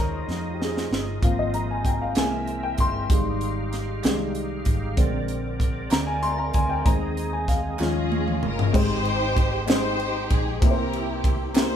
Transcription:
Already playing: D#2 F3 G#3 C#4 D#4 F4 C5 C#5 D#5
0.00 A#4
0.28 F2, snare
0.54 G4
0.62 G#4, snare
0.77 snare
0.91 G1, snare
1.22 G#1 F3 A#3 C4 F5, kick, closed hi-hat
1.39 D#5
1.54 A#5, closed hi-hat
1.71 G#5
1.85 G5, kick, closed hi-hat
2.02 F5
2.15 C2 E3 G#3 A#3 C4 A#4 E5 G#5, snare, clap, closed hi-hat
2.47 closed hi-hat
2.63 G5
2.78 G1 C6, kick, closed hi-hat
3.09 G#1 D#3 G3 G#3 D#4 G4 F5, kick, closed hi-hat
3.41 closed hi-hat
3.73 snare, closed hi-hat
4.03 C2 D#3 G3 G#3, snare, clap, closed hi-hat
4.35 closed hi-hat
4.65 G#1, kick, closed hi-hat
4.97 A#1 D3 G#3 C4 A#4 D5, kick, closed hi-hat
5.28 closed hi-hat
5.60 kick, closed hi-hat
5.91 D2 A#5, snare, clap, closed hi-hat
6.07 G#5
6.23 C6, closed hi-hat
6.38 A#5
6.54 D2 G#5, kick, closed hi-hat
6.69 G5
6.85 D#2 D#3 G#3 C4 G#4 D#5 A#5, kick, closed hi-hat
7.17 closed hi-hat
7.33 G#5
7.48 F5, kick, snare, closed hi-hat
7.79 D#2 F3 G#3 C#4 F4 D#5, snare, clap
7.83 G#4
8.12 high tom
8.28 mid tom
8.43 G1 A#4, mid tom
8.59 floor tom
8.73 G#1 G#2 G#3 C4 D#4 G4 C5, kick, crash
9.05 ride
9.37 kick, ride
9.66 G#3 C4 D#4 G4 C5, snare, clap, ride
9.70 D#4 G4
10.00 ride
10.30 A#1 G#4, kick, ride
10.61 C2 C3 A#3 C4 E4 G4 A#4 B4, kick, ride
10.71 C5
10.93 ride
11.24 kick, ride
11.54 A#3 C4 E4 G4 A#4 C5, snare, clap, ride

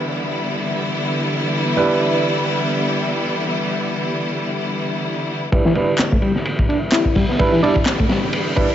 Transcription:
Already playing: D3 E3 G3 B3 D4 E4 B4, downlifter
1.77 G3 D4 E4 B4
5.52 D3 E3 G3 B3 D4 E4 B4, kick, ride, riser
5.65 E3, snare
5.75 G3 D4 E4 B4, ride
5.98 snare, clap, ride
6.12 A3, kick
6.22 G3, ride
6.36 snare
6.45 ride
6.59 kick
6.69 D4, ride
6.92 E4, snare, clap, ride
7.05 kick
7.15 G3, kick, open hi-hat
7.29 B3, snare
7.39 G3 D4 E4 B4, kick, ride
7.52 E3
7.63 G3 D4 E4 D5, ride
7.76 kick
7.85 snare, clap, ride
7.99 A3, kick
8.09 G3, snare, ride
8.33 ride
8.56 G3 D4 E4 B4, kick, ride
8.70 ride

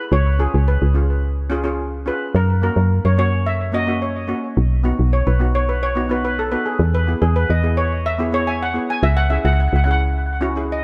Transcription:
Already playing: E4 G#4 B4
0.12 C#2 C#5
0.39 C#4 F4 G#4
0.54 C#2
0.68 B4
0.82 C#2
0.94 C#4 F4 G#4
1.50 C#4 F4 G#4
1.64 C#4 F4 G#4
2.06 C#4 F4 G#4 B4
2.35 F#2 A#4
2.62 A#3 C#4 F#4 A#4
2.76 F#2
3.05 F#2 C#5
3.17 A#3 C#4 F#4 C#5
3.46 E5
3.72 A#3 C#4 F#4 D#5
3.87 A#3 C#4 F#4
4.02 C#5
4.27 A#3 C#4 F#4
4.57 B1
4.83 B3 D#4 F#4
4.99 B1
5.13 C#5
5.27 B1 B4
5.39 B3 D#4 F#4
5.55 C#5
5.69 B4
5.83 C#5
5.95 B3 D#4 F#4
6.09 B3 D#4 F#4 B4
6.25 B4
6.39 A4
6.51 B3 D#4 F#4 B4
6.66 G#4
6.79 E2
6.95 B4
7.07 B3 E4 G#4
7.22 E2 G#4
7.36 B4
7.50 E2 D#5
7.62 B3 E4 G#4
7.77 C#5
8.06 E5
8.19 B3 E4 G#4
8.32 B3 E4 G#4 C#5
8.47 G#5
8.63 F#5
8.74 B3 E4 G#4
8.90 G#5
9.03 C#2 E5
9.17 F#5
9.30 C#4 E4 G#4 E5
9.45 C#2 F#5
9.53 F#5
9.60 F#5
9.68 F#5
9.73 C#2 F#5
9.84 C#4 E4 G#4 F#5
9.91 F#5
10.41 C#4 E4 F#4
10.56 C#4 E4 G#4
10.72 D#5

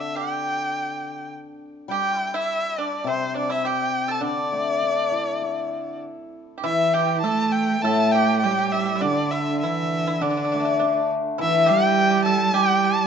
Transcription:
Already playing: D3 D4
0.00 E5
0.15 G4 G5
1.88 G3 G4 G5
2.18 E4
2.27 G5
2.34 E4 E5
2.78 D4 D5
3.04 C3 C4
3.08 C5
3.35 D4 D5
3.50 E4 E5
3.65 G4 G5
4.08 A4 A5
4.21 D3 D4
4.26 D5
4.52 A3
4.82 D4
5.12 E4
5.42 A4
6.58 G4
6.63 E3 E4 E5
6.94 G4 G5
7.21 A3 A4 A5
7.52 G5
7.82 A2 A3 A4 A5
8.12 G4 G5
8.40 G4 G5
8.44 G3
8.51 G4
8.58 G4
8.66 G4
8.72 G4 E5
8.79 G4
8.86 G4
8.96 E4
9.01 D3 D4 D5
9.31 E4 E5
9.60 E3 E4 E5
10.07 E4
10.21 D3 D4 D5
10.30 D4
10.37 D4
10.45 D4
10.52 A3 D4
10.60 D4
10.65 D4
10.79 D4
11.38 E3 E4 E5
11.66 G3 G4 G5
12.11 G4
12.25 A4 A5
12.54 G3 G4 G5
12.84 A5

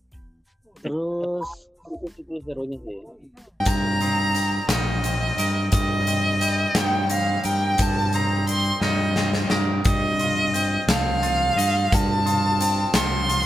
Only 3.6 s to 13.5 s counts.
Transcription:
Already playing: C4 D#4 A#4
3.65 G2 G3 A#5 G6, kick, closed hi-hat
4.00 C4 D#6, closed hi-hat
4.34 G3, closed hi-hat
4.68 A#1 D#4 D#5 F6, snare, closed hi-hat
5.04 C4, closed hi-hat
5.37 G2 A#4 D#6, closed hi-hat
5.72 G2 G3 D#5 D#6, kick, closed hi-hat
6.07 C4, closed hi-hat
6.41 G3 G6, closed hi-hat
6.75 G2 D#4 G5, snare, closed hi-hat
7.09 C4 F5 A#6, closed hi-hat
7.44 G2 A#4 G5, closed hi-hat
7.78 G2 G3 A5 G6, kick, closed hi-hat
8.13 C4 A#5 D#6, closed hi-hat
8.47 G3 C6, closed hi-hat
8.81 G2 D#4 D#5 F6, snare
9.16 C4, snare
9.33 snare
9.50 G2 A#4 D#6, snare
9.85 G2 G3 D#5 D#6, kick, closed hi-hat
10.19 F4, closed hi-hat
10.54 C4 G6, closed hi-hat
10.88 C2 A4 F5, snare, closed hi-hat
11.23 F4 A6, closed hi-hat
11.55 G2 D#5, closed hi-hat
11.91 G2 G3 A5 F6, kick, closed hi-hat
12.26 F4 D#6, closed hi-hat
12.61 C4, closed hi-hat
12.94 C2 A4 C6 F6, snare, closed hi-hat
13.29 F4, closed hi-hat

